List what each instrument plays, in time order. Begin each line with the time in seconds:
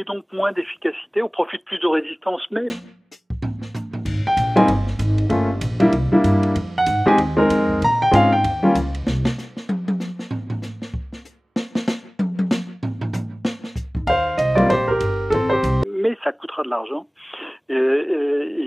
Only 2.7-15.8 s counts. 3.11 hi-hat pedal
3.30 kick
3.42 floor tom
3.62 snare
3.75 floor tom, hi-hat pedal
3.93 floor tom
4.05 upright bass G#1, kick, crash
4.24 grand piano G5, muted upright bass stroke
4.37 upright bass A#1, kick, hi-hat pedal, ride
4.56 grand piano G3 A#3 C4 D#4 G#5, ride
4.68 upright bass G1, kick, ride
4.87 snare
4.99 upright bass G#1, hi-hat pedal, ride
5.18 ride
5.29 upright bass G1, grand piano A3 A#3 C#4 F4, kick, ride
5.61 upright bass A#1, kick, hi-hat pedal, ride
5.80 grand piano G3 A#3 D4 E4, ride
5.92 upright bass C2, kick, ride
6.12 grand piano G3 A#3 D4 E4, muted upright bass stroke
6.24 upright bass G2, kick, hi-hat pedal, ride
6.43 ride
6.55 upright bass F2, kick, ride
6.78 grand piano F#5
6.86 upright bass G#2, kick, hi-hat pedal, ride
7.06 grand piano G#3 C4 D#4 G4 G#5, muted upright bass stroke
7.18 upright bass D#2, kick, ride
7.37 grand piano G#3 C4 D#4 A#4
7.50 upright bass F2, kick, hi-hat pedal, ride
7.69 kick
7.82 upright bass A#2, grand piano A#5, ride
8.02 grand piano G5
8.11 upright bass G#2, grand piano G#3 C4 C#4 F4 F5, hi-hat pedal, ride
8.32 grand piano G5
8.44 upright bass D#2, kick, ride
8.63 grand piano G3 A#3 C#4 F4
8.75 upright bass C#2, kick, hi-hat pedal, ride
8.95 ride
9.06 upright bass C2, snare
9.25 snare
9.38 snare, hi-hat pedal
9.57 snare
9.69 high tom
9.88 high tom
10.00 snare, hi-hat pedal
10.19 snare
10.31 floor tom
10.50 floor tom
10.62 snare, hi-hat pedal
10.82 snare
10.94 kick
11.13 snare
11.25 hi-hat pedal
11.56 snare
11.75 snare
11.88 snare, hi-hat pedal
12.19 high tom
12.39 high tom
12.51 snare, hi-hat pedal
12.83 floor tom
13.01 floor tom
13.13 floor tom, hi-hat pedal
13.45 snare
13.64 snare
13.76 kick, hi-hat pedal
13.95 upright bass G#1, kick
14.07 upright bass D#2, grand piano C5 F5, kick, crash
14.38 upright bass C2, grand piano D#5, kick, hi-hat pedal, ride
14.55 grand piano G3 A#3 C4 F4 D5, ride
14.69 upright bass A#1, grand piano G4 C5, kick, snare, ride
14.88 grand piano G4 A#4, kick
15.00 upright bass G1, hi-hat pedal, ride
15.30 upright bass A1, grand piano C4 A4, kick, ride
15.50 grand piano G4 C5
15.63 upright bass C2, kick, hi-hat pedal, ride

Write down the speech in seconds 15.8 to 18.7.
mais ça coûtera de l'argent. Et, et,